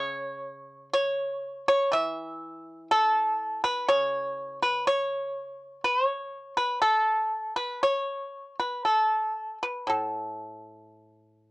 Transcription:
pipa
Already playing: C#3 C#5
0.93 C#5
1.68 C#5
1.92 E3 E5
2.91 A4
3.64 B4
3.88 C#3 C#5
4.63 B4
4.87 C#5
5.84 B4
6.05 C#5
6.57 B4
6.82 A4
7.56 B4
7.83 C#5
8.60 B4
8.85 A4
9.63 B4
9.87 A2 A4

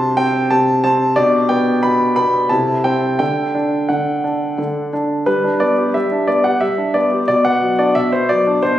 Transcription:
grand piano
Already playing: C3 C4 D4 F#4 A5 C6
0.17 C4 G5
0.51 C3 A5
0.84 C4 A5
1.16 B2 D4 G4 D5
1.49 B3 G5
1.83 B2 B5
2.16 B3 B5
2.49 C3 E4 A4 A5
2.84 C4 G5
3.19 D3 D4 A4 G5
3.55 D4
3.89 D3 F#5
4.24 D4
4.58 D3
4.93 D4
5.26 G3 B4
5.44 D4
5.60 B3 D5
5.78 G4
5.94 G3 E5
6.12 D4
6.27 B3 D5
6.44 G4 F#5
6.61 G3 E5
6.78 D4
6.94 B3 D5
7.12 G4
7.28 B2 D5
7.45 B3 F#5
7.62 F#3
7.79 D4 D5
7.95 B2 E5
8.12 B3 C5
8.29 F#3 D5
8.47 D4
8.63 B2 C5

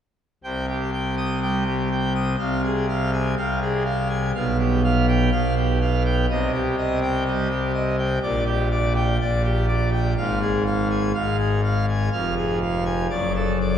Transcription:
pipe organ
0.44 C2 C3 G5
0.68 G4
0.93 G5
1.17 D#6
1.42 G3 G5
1.67 G4
1.91 G5
2.15 D#6
2.39 C2 C3 F5
2.64 G#4
2.89 F5
3.13 G#5
3.37 C2 C3 F5
3.61 G#4
3.86 F5
4.10 G#5
4.35 B1 B2 F5
4.59 G4
4.84 F5
5.08 G5
5.32 B1 B2 F5
5.57 G4
5.81 F5
6.05 G5
6.30 C2 C3 D#5
6.54 G4
6.78 D#5
7.02 G5
7.27 G3 D#5
7.50 G4
7.74 D#5
7.98 G5
8.23 A#1 A#2 D5
8.46 G4
8.71 D5
8.96 G5
9.20 A#1 A#2 D5
9.44 G4
9.68 D5
9.92 G5
10.17 G#1 G#2 F5
10.42 G#4
10.66 F5
10.90 G#5
11.14 G#1 G#2 F5
11.39 G#4
11.64 F5
11.88 G#5
12.12 F1 F2 F5
12.37 G#4
12.62 F5
12.86 G#5
13.10 F#1 F#2 D5
13.35 A4
13.61 D5

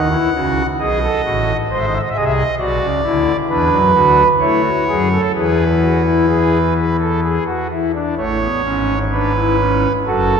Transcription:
pipe organ
Already playing: D#2 D#3 F#5
0.10 E4
0.35 C#2 C#3 F#4
0.79 B1 B2 G#4 D#5
1.03 A4
1.25 A1 A2 F#4
1.71 G#1 G#2 C5 D#5
1.79 E5
1.87 D#5
1.94 E5
2.02 D#5
2.10 E5
2.16 C2 C3 G#4 D#5
2.25 E5
2.31 D#5
2.59 B1 B2 F#4 D5
2.81 C#2 C#3
3.03 D2 D3 E4
3.49 E2 E3 D4 B4
3.72 F#2 F#3
3.94 D2 D3 F#4
4.40 A3 E4 C#5
4.64 F#4
4.88 F#2 F#3 G#4
5.12 A4
5.35 E2 E3 G#4 B4
5.81 F#4
6.05 E4
6.29 G#4
6.76 B4
7.00 A4
7.23 G#4
7.47 F#4
7.71 E4
7.94 D4
8.17 A1 A2 A3 C#5
8.41 B3
8.64 G#1 G#2 C#4
9.12 D4 B4
9.36 E4
9.59 C#4
10.06 F#1 F#2 F#4 A4

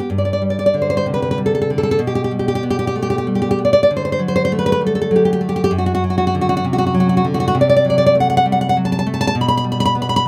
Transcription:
nylon-string guitar
0.10 G2
0.18 D5
0.25 D5
0.33 D5
0.42 G3
0.50 D5
0.59 D5
0.66 D5
0.74 D3
0.82 C5
0.90 C5
0.97 C5
1.06 C3
1.14 B4
1.22 B4
1.31 B4
1.38 G3
1.46 A4
1.55 A4
1.62 A4
1.70 D3
1.78 A4
1.83 A4
1.91 A4
1.99 B2
2.07 G4
2.15 G4
2.24 G4
2.31 G3
2.39 G4
2.48 G4
2.55 G4
2.63 B3
2.70 G4
2.79 G4
2.87 G4
2.96 A3
3.02 G4
3.10 G4
3.18 G4
3.27 G3
3.35 G4
3.42 G4
3.51 G4
3.59 B3
3.65 D5
3.73 D5
3.83 D5
3.91 D3
3.97 C5
4.05 C5
4.12 C5
4.19 F#3
4.28 C5
4.36 C5
4.45 C5
4.52 A3
4.59 B4
4.66 B4
4.72 B4
4.81 G3
4.87 A4
4.95 A4
5.02 A4
5.11 F#3
5.16 G4
5.25 G4
5.33 G4
5.41 A3
5.49 G4
5.56 G4
5.64 G4
5.71 F#2
5.78 F#4
5.86 F#4
5.95 F#4
6.04 F#3
6.10 F#4
6.18 F#4
6.27 F#4
6.35 D3
6.41 F#4
6.49 F#4
6.57 F#4
6.65 C3
6.73 F#4
6.78 F#4
6.87 F#4
6.94 F#3
7.00 F#4
7.09 F#4
7.17 F#4
7.25 D3
7.34 F#4
7.40 F#4
7.48 F#4
7.55 C3
7.61 D5
7.69 D5
7.76 D5
7.85 F#3
7.90 D5
7.98 D5
8.06 D5
8.15 A3
8.20 F#5
8.30 F#5
8.37 F#5
8.46 G3
8.52 F#5
8.61 F#5
8.69 F#5
8.77 F#3
8.85 A5
8.92 A5
8.99 A5
9.07 A3
9.14 A5
9.21 A5
9.27 A5
9.35 B2
9.41 B5
9.48 B5
9.57 B5
9.64 G3
9.72 B5
9.80 B5
9.85 B5
9.95 B3
10.02 B5
10.09 B5
10.16 B5

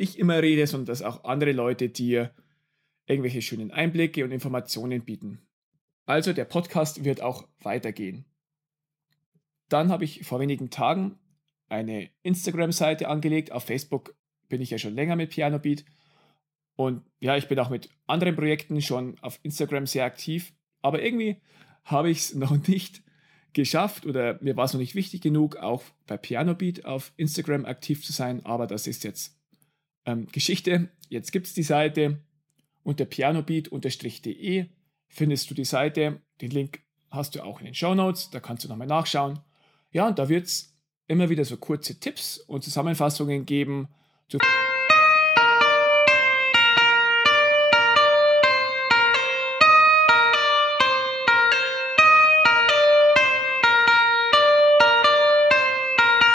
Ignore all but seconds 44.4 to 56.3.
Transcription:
clean electric guitar
44.43 C5
44.90 D#5
45.37 A#4
45.61 D5
46.08 C5
46.54 A#4
46.77 A#4
47.26 D5
47.73 A#4
47.96 D5
48.44 C5
48.91 A#4
49.14 C5
49.61 D#5
50.09 A#4
50.33 D5
50.80 C5
51.28 A#4
51.52 C5
51.99 D#5
52.45 A#4
52.69 D5
53.16 C5
53.64 A#4
53.88 A#4
54.33 D5
54.80 A#4
55.04 D5
55.51 C5
55.99 A#4
56.21 A#4

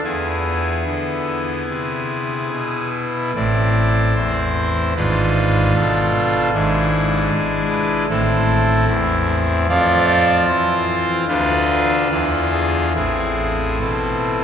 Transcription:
pipe organ
0.04 E2 E3 B3 E4 G#4
0.86 D3
1.68 C3
2.51 B2
3.35 A1 A2 C4 E4 D5
4.16 E2 C5
4.96 G#1 G#2 D4 F4 B4
5.75 B2 A4
6.54 G#1 G#2 D4 E4 G#4
7.32 G#3
7.71 B4
8.10 A1 A2 C4 E4 A4
8.87 E2 E4
9.69 F2 F3 C4 F4 D5
10.48 E3 C5
11.28 D2 D3 D4 F4 B4
12.11 E2 E3 D4 F4
12.52 G#4
12.95 A1 A2 C4 E4 G#4
13.80 B2 A4

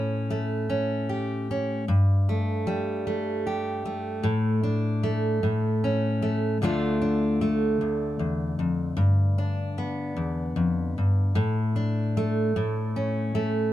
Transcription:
steel-string acoustic guitar
Already playing: A2 C#4
0.30 A3
0.70 C#4
1.09 G4
1.51 C#4
1.88 G2
2.29 A3
2.67 G3
3.07 A3
3.47 G4
3.85 A3
4.23 A2
4.63 D4
5.03 A3
5.43 A2
5.84 C#4
6.22 A3
6.62 D2 D3 A3 D4 F4
7.02 D4
7.41 A3
7.81 D2
8.19 E2
8.59 F2
8.97 G2
9.38 D4
9.78 B3
10.16 E2
10.56 F2
10.98 G2
11.35 A2
11.76 D4
12.17 A3
12.56 A2
12.96 C#4
13.35 A3

